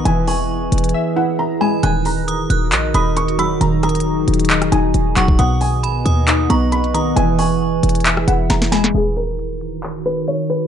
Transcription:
<<
  \new Staff \with { instrumentName = "Synth bell" } { \time 4/4 \key ees \phrygian \tempo 4 = 135 r8 des'''8 r2 r8 b''8 | ges'''4 ees'''8 ges'''4 ees'''4 fes'''8 | r8 ees'''8 r2 r8 des'''8 | dis'''4 b''8 dis'''4 des'''4 dis'''8 |
r8 des'''8 r2 r8 b''8 | r1 | }
  \new Staff \with { instrumentName = "Felt piano" } { \time 4/4 \key ees \phrygian gis''8 gis''2 ges''8 bes''8 gis''8 | aes''8 bes''2 ces'''8 des'''8 ces'''8 | bes''8 bes''2 aes''4 ges''8 | fis''8 aes''2 bes''8 b''8 bes''8 |
gis''8 gis''2 ges''8 bes''8 gis''8 | aes'8 bes'2 ces''8 des''8 ces''8 | }
  \new Staff \with { instrumentName = "Ambient pad" } { \time 4/4 \key ees \phrygian << { r1 | bes'1 | aes'1 | fis''1 |
r1 | bes'1 | } \\ { <e e' gis' b'>1 | <ees ees' ges'>1~ | <ees ees' ges'>1 | <b b' dis''>1 |
<e e' gis'>1 | <ees ees' ges'>1 | } >> }
  \new Staff \with { instrumentName = "Synth keys" } { \time 4/4 \key ees \phrygian e2 e''8 e'4 gis8 | ees2 ees''8 ees'4 ges8 | ees2 ees''8 ees'4 ges8 | b,2 dis'8 b4 dis8 |
e2 e''8 e'4 gis8 | r1 | }
  \new Staff \with { instrumentName = "808-style bass" } { \clef bass \time 4/4 \key ees \phrygian e,,4. e,,8 r2 | ees,,4. ees,,8 bes,,8 ees,,4. | ees,,4. ees,,4 ees,,8 ees,,8 ees,,8 | b,,4 bes,,16 b,,16 dis,4 b,,4. |
e,,4. e,,4 e,,8 e,,4 | ees,,2. r4 | }
  \new DrumStaff \with { instrumentName = "Drums" } \drummode { \time 4/4 hh8 hho8 r8 hh32 hh32 hh32 hh32 r4 r4 | hh8 hho8 hh8 hh8 <hc hh>8 hh8 hh16 hh16 hh8 | hh8 <hh hho ss>32 hh32 hh32 hh32 r8 hh32 hh32 hh32 hh32 <hc hh>16 <hh ss>16 hh8 hh8 <hc hh>16 bd16 | hh8 hho8 hh8 hh8 <hc hh>8 hh8 hh16 hh16 hh8 |
hh8 hho8 r8 hh32 hh32 hh32 hh32 <hc hh>16 ss16 hh8 <hh sn>16 sn16 <hh sn>16 sn16 | hh8 hh8 hh8 hh8 <hc hh>8 hh8 hh8 hh8 | }
>>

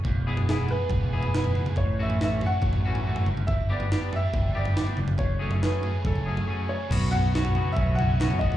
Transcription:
<<
  \new Staff \with { instrumentName = "Upright piano" } { \time 4/4 \key b \mixolydian \tempo 4 = 140 r4 gis'8 b'4. b'4 | cis''8 e''8 e''8 fis''2 r8 | e''8 d''4 e''4 d''4 r8 | cis''4 b'4 a'4. cis''8~ |
cis''8 fis''4. e''8 fis''4 dis''8 | }
  \new Staff \with { instrumentName = "Clean electric guitar" } { \time 4/4 \key b \mixolydian r8 <e b e' gis'>8 <e b e' gis'>8 r4 <e b e' gis'>8 <e b e' gis'>8 r8 | r8 <e a cis' fis'>8 <e a cis' fis'>8 r4 <e a cis' fis'>8 <e a cis' fis'>8 r8 | r8 <b d' g'>8 <b d' g'>8 r4 <b d' g'>8 <b d' g'>8 r8 | r8 <fis a cis' gis'>8 <fis a cis' gis'>8 r4 <fis a cis' gis'>8 <fis a cis' gis'>8 r8 |
<fis b cis' fis'>8 <b cis' fis'>8 <fis b cis' fis'>8 <fis b cis' fis'>8 <fis b cis' fis'>8 <b cis' fis'>8 <fis b cis' fis'>8 <b cis' fis'>8 | }
  \new Staff \with { instrumentName = "Overdriven electric guitar" } { \time 4/4 \key b \mixolydian e,8 gis8 b8 gis'8 b8 gis'8 gis8 b8 | a,8 a8 cis'8 fis'8 cis'8 fis'8 a8 g,8 | g,8 b8 d'8 g'8 d'8 g'8 b8 fis,8 | fis,8 a8 cis'8 gis'8 cis'8 gis'8 a8 cis'8 |
b,8 b8 fis8 cis'8 b8 cis'8 b8 fis'8 | }
  \new Staff \with { instrumentName = "Fingered electric bass" } { \clef bass \time 4/4 \key b \mixolydian e,,2 e,,2 | a,,2 a,,4. g,,8~ | g,,4. r8 g,,4. fis,,8~ | fis,,4. r8 fis,,4 r4 |
b,,2 b,,4. gis,,8 | }
  \new DrumStaff \with { instrumentName = "Drums" } \drummode { \time 4/4 <bd tomfh>8. tomfh16 sn8 tomfh8 <bd tomfh toml>8. tomfh16 sn16 tomfh16 toml16 <tomfh toml>16 | <bd tomfh>8. tomfh16 sn8 tomfh8 <bd tomfh toml>16 tomfh8 tomfh16 r16 tomfh16 toml16 tomfh16 | <bd tomfh>8. tomfh16 sn8 tomfh8 <bd tomfh toml>8. tomfh16 sn16 tomfh16 toml16 <tomfh toml>16 | <bd tomfh>8. tomfh16 sn8 tomfh8 <bd tomfh toml>16 tomfh8 tomfh16 r4 |
<cymc bd tomfh>8 tomfh8 sn16 tomfh16 toml8 <bd tomfh>8 <tomfh toml>8 <sn toml>16 tomfh16 bd16 toml16 | }
>>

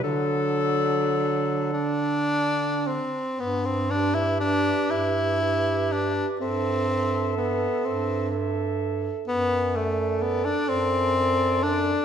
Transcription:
<<
  \new Staff \with { instrumentName = "Clarinet" } { \time 6/8 \key g \major \tempo 4. = 41 a'2~ a'8 r8 | r8 b'4. b'4 | e''8 e''4. e''4 | r8 d''4. d''4 | }
  \new Staff \with { instrumentName = "Alto saxophone" } { \time 6/8 \key g \major d'2~ d'8 r8 | r8 g'4. g'4 | a'8 a'4. a'4 | r8 a'4. a'4 | }
  \new Staff \with { instrumentName = "Tenor saxophone" } { \time 6/8 \key g \major fis4. d'4 c'8 | b16 c'16 d'16 e'16 d'8 e'4 d'8 | c'4 b8 c'8 r4 | b8 a8 b16 d'16 c'4 d'8 | }
  \new Staff \with { instrumentName = "Bass clarinet" } { \clef bass \time 6/8 \key g \major d2~ d8 r8 | g,4. g,4. | g,4. g,4. | fis,4. fis,4. | }
>>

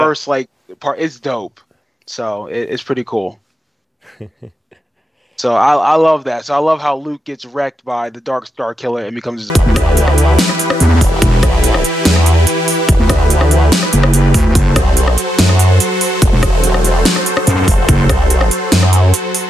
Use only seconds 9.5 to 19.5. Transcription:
<<
  \new Staff \with { instrumentName = "Supersaw synth" } { \time 4/4 \key e \minor \tempo 4 = 144 <e e' g' b'>1~ | <e e' g' b'>1~ | <e e' g' b'>1 | <fis fis' a' c''>1~ |
<fis fis' a' c''>1~ | <fis fis' a' c''>1 | }
  \new Staff \with { instrumentName = "Wobble bass" } { \clef bass \time 4/4 \key e \minor e,,8 d,4. r4. e,,8 | r8 b,,4 r8 e,4 r4 | e,,8 d,4. r2 | r8 c,4 r8 fis,4 r4 |
fis,,8 e,,4. r4. fis,,8 | r8 c,4 r8 fis,4 r4 | }
  \new Staff \with { instrumentName = "Wobble bass" } { \clef bass \time 4/4 \key e \minor r16 d,16 r2 r8 e,8 r8 | e,,8 r2. r8 | r16 d,16 r2 fis,,4 d,8 | fis,,8 r2. r8 |
r16 e,,16 r2 r8 fis,8 r8 | fis,,8 r2. r8 | }
  \new DrumStaff \with { instrumentName = "Drums" } \drummode { \time 4/4 <hh bd>8 <hh bd ss>8 hh16 ss16 hh8 <hh sn>16 ss16 hh16 ss16 hh8 <hho bd>8 | <hh bd>8 <hh bd ss>8 hh16 ss16 hh8 <hh sn>16 ss16 hh8 hh8 hho8 | <hh bd>8 <hh bd ss>8 hh16 ss16 hh8 <hh sn>16 ss16 hh16 ss16 hh8 <hho bd>8 | <hh bd>8 <hh bd ss>8 hh16 ss16 hh8 <hh sn>16 ss16 hh8 hh8 hho8 |
<hh bd>8 <hh bd ss>8 hh16 ss16 hh8 <hh sn>16 ss16 hh16 ss16 hh8 <hho bd>8 | <hh bd>8 <hh bd ss>8 hh16 ss16 hh8 <hh sn>16 ss16 hh8 hh8 hho8 | }
>>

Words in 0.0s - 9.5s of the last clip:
first like part. It's dope. So it, it's pretty cool. so I, I love that. So I love how Luke gets wrecked by the Dark Star Killer and becomes his